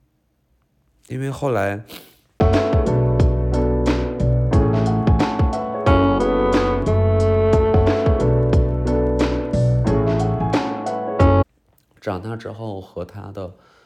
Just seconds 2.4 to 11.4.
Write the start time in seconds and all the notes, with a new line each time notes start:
Already playing: F#3 A3 C#4 E4 G#4 A4 E5 A5
2.40 F#1 C#5 F#5, kick, snare
2.53 B4 E5, snare, closed hi-hat
2.73 G#4 C#5, kick
2.85 B1 B2 B3 D4 A4, closed hi-hat
3.20 kick, closed hi-hat
3.52 B2 B3 D4 A4, closed hi-hat
3.86 snare, closed hi-hat
4.20 B1 D5, closed hi-hat
4.51 A1 A2 A3 C#4 G#4 C#5, kick, closed hi-hat
4.73 E5, snare
4.86 F#5, closed hi-hat
5.07 A1 G#5, kick
5.20 C#5 F#5 A5, snare, closed hi-hat
5.39 kick
5.53 B4 E5 F#5, closed hi-hat
5.74 G#4 C#5
5.86 F#1 F#3 C#4 E4 A4, kick, closed hi-hat
6.19 F#3 B3 C#4 E4 G#4, closed hi-hat
6.28 A4
6.53 snare, closed hi-hat
6.86 F#1 A3, closed hi-hat
7.20 closed hi-hat
7.53 E5 A5, kick, closed hi-hat
7.73 F#1 C#5 F#5, kick, snare
7.86 B4 E5, snare, closed hi-hat
8.06 G#4 C#5, kick
8.18 B1 B2 B3 D4 A4, closed hi-hat
8.53 kick, closed hi-hat
8.85 B2 B3 D4 A4, closed hi-hat
9.19 snare, closed hi-hat
9.53 B1 D5, open hi-hat
9.84 A1 A2 A3 C#4 G#4 C#5, closed hi-hat
10.06 E5, snare
10.20 F#5, closed hi-hat
10.40 A1 G#5
10.53 C#5 F#5 A5, snare, closed hi-hat
10.86 B4 E5 F#5, closed hi-hat
11.07 G#4 C#5
11.19 F#1 F#3 C#4 E4 A4, kick, closed hi-hat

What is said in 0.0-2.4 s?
因为后来